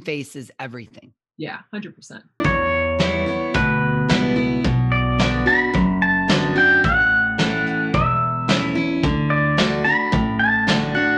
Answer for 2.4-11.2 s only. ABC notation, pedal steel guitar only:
X:1
M:4/4
L:1/8
Q:1/4=109
K:D
V:1 name="Pedal steel guitar"
c4 B3 z | z d2 b2 a2 g | f4 e3 z | z d2 b2 a2 f |]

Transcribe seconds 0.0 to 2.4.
face is everything. Yeah, hundred percent.